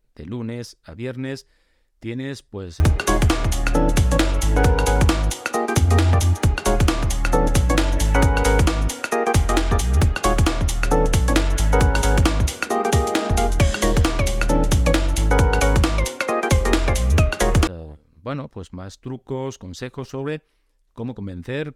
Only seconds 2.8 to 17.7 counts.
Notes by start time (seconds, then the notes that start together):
Already playing: G#4
2.85 D#1 C#4 F4 F#4, kick, closed hi-hat, shaker
3.00 cross-stick, shaker
3.07 D#1 G#3 D#4 F4 F#4 C#5, open hi-hat, shaker
3.22 kick, closed hi-hat, shaker
3.30 snare, closed hi-hat, shaker
3.44 kick, shaker
3.52 open hi-hat, shaker
3.67 cross-stick, shaker
3.75 E3 B3 C#4 D4 E4 A4, shaker
3.89 closed hi-hat, shaker
3.97 B1, kick, open hi-hat, shaker
4.11 F#1 E3 B3 C#4 D4 C#5, closed hi-hat, shaker
4.19 snare, closed hi-hat, shaker
4.34 shaker
4.42 G#1, open hi-hat, shaker
4.56 C#4 G#4 A#4 B4 F#5, shaker
4.64 B3 F#4 A#4, kick, closed hi-hat, shaker
4.79 cross-stick, shaker
4.87 G#1 C#4 G#4 A#4 B4 F#5, open hi-hat, shaker
5.01 kick, closed hi-hat, shaker
5.09 snare, closed hi-hat, shaker
5.23 shaker
5.31 A#3 D#4 G4 G#4, open hi-hat, shaker
5.46 cross-stick, shaker
5.54 A#3 F4 G4 G#4 D#5, shaker
5.68 A#3 F4 G4 G#4 G5, closed hi-hat, shaker
5.76 F2, kick, open hi-hat, shaker
5.91 A#3 F4 G4 G#4 D#5, closed hi-hat, shaker
5.99 snare, closed hi-hat, shaker
6.13 A#3 F4 G4 G#4 D5, kick, shaker
6.21 F2, open hi-hat, shaker
6.35 shaker
6.43 D#1 C#4 F4 F#4, kick, closed hi-hat, shaker
6.58 cross-stick, shaker
6.66 D#1 G#3 D#4 F4 F#4 C#5, open hi-hat, shaker
6.80 kick, closed hi-hat, shaker
6.88 snare, closed hi-hat, shaker
7.03 kick, shaker
7.11 open hi-hat, shaker
7.25 cross-stick, shaker
7.33 E3 B3 C#4 D4 E4 A4, shaker
7.47 closed hi-hat, shaker
7.55 B1, kick, open hi-hat, shaker
7.70 F#1 E3 B3 C#4 D4 C#5, closed hi-hat, shaker
7.78 snare, closed hi-hat, shaker
7.92 shaker
8.00 G#1, open hi-hat, shaker
8.14 C#4 G#4 A#4 B4 F#5, shaker
8.22 B3 F#4 A#4, kick, closed hi-hat, shaker
8.37 cross-stick, shaker
8.45 G#1 C#4 G#4 A#4 B4 F#5, open hi-hat, shaker
8.59 kick, closed hi-hat, shaker
8.67 snare, closed hi-hat, shaker
8.82 shaker
8.90 A#3 D#4 G4 G#4, open hi-hat, shaker
9.04 cross-stick, shaker
9.12 A#3 F4 G4 G#4 D#5, shaker
9.27 A#3 F4 G4 G#4 G5, closed hi-hat, shaker
9.34 F1, kick, open hi-hat, shaker
9.49 A#3 F4 G4 G#4 D#5, closed hi-hat, shaker
9.57 snare, closed hi-hat, shaker
9.71 A#3 F4 G4 G#4 D5, kick, shaker
9.79 C2, open hi-hat, shaker
9.94 F2, shaker
10.02 D#1 C#4 F4 F#4, kick, closed hi-hat, shaker
10.16 cross-stick, shaker
10.24 D#1 G#3 D#4 F4 F#4 C#5, open hi-hat, shaker
10.38 kick, closed hi-hat, shaker
10.46 snare, closed hi-hat, shaker
10.61 kick, shaker
10.69 open hi-hat, shaker
10.83 cross-stick, shaker
10.91 E3 B3 C#4 D4 E4 A4, shaker
11.06 closed hi-hat, shaker
11.14 B1, kick, open hi-hat, shaker
11.28 F#1 E3 B3 C#4 D4 C#5, closed hi-hat, shaker
11.36 snare, closed hi-hat, shaker
11.50 shaker
11.58 G#1, open hi-hat, shaker
11.73 C#4 G#4 A#4 B4 F#5, shaker
11.81 B3 F#4 A#4, kick, closed hi-hat, shaker
11.95 cross-stick, open hi-hat, shaker
12.03 G#1 C#4 G#4 A#4 B4 F#5, open hi-hat, shaker
12.18 kick, closed hi-hat, shaker
12.25 snare, closed hi-hat, shaker
12.40 kick, shaker
12.48 G#3 A#3 D#4 G5, open hi-hat, shaker
12.62 cross-stick, shaker
12.70 A#3 F4 G4 G#4 D#5, shaker
12.85 A#3 F4 G4 G#4 G5, closed hi-hat, shaker
12.93 A#3 F4 G4 G#4 D#5, kick, open hi-hat, shaker
13.07 closed hi-hat, shaker
13.15 snare, closed hi-hat, shaker
13.29 F1, kick, shaker
13.37 F1 A#3 F4 G4 G#4 F5, open hi-hat, shaker
13.52 D#1, closed hi-hat, shaker
13.60 D#1 C#4 F4 F#4 C#5, kick, closed hi-hat, crash, shaker
13.74 cross-stick, shaker
13.82 D#1 G#3 D#4 F4 F#4 A#4 C#5, open hi-hat, shaker
13.97 kick, closed hi-hat, shaker
14.05 snare, closed hi-hat, shaker
14.19 C#5, kick, shaker
14.27 open hi-hat, shaker
14.41 cross-stick, shaker
14.49 E3 B3 C#4 D4 E4 A4, shaker
14.64 closed hi-hat, shaker
14.72 B1, kick, open hi-hat, shaker
14.86 F#1 E3 B3 C#4 D4 C#5, closed hi-hat, shaker
14.94 snare, closed hi-hat, shaker
15.09 shaker
15.17 G#1, open hi-hat, shaker
15.31 C#4 G#4 A#4 B4 F#5, shaker
15.39 B3 F#4 A#4, kick, closed hi-hat, shaker
15.53 cross-stick, shaker
15.61 G#1 C#4 G#4 A#4 B4 C#5 F#5, open hi-hat, shaker
15.76 kick, closed hi-hat, shaker
15.84 snare, closed hi-hat, shaker
15.98 C5, shaker
16.06 A#3 D#4 G4 G#4, open hi-hat, shaker
16.21 C5, cross-stick, shaker
16.28 A#3 F4 G4 G#4 D#5, shaker
16.43 A#3 F4 G4 G#4 G5, closed hi-hat, shaker
16.51 F1 C5, kick, open hi-hat, shaker
16.65 A#3 F4 G4 G#4 D#5, closed hi-hat, shaker
16.73 snare, closed hi-hat, shaker
16.88 A#3 F4 G4 G#4 C5 D5, kick, shaker
16.96 C2, open hi-hat, shaker
17.10 F2, shaker
17.18 D#1 C#4 F4 F#4 G#4 D#5, kick, closed hi-hat, shaker
17.32 cross-stick, shaker
17.40 D#1 G#3 D#4 F4 F#4 A#4 C#5, open hi-hat, shaker
17.55 kick, closed hi-hat, shaker
17.63 snare, closed hi-hat, shaker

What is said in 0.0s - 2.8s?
de lunes a viernes. Tienes pues,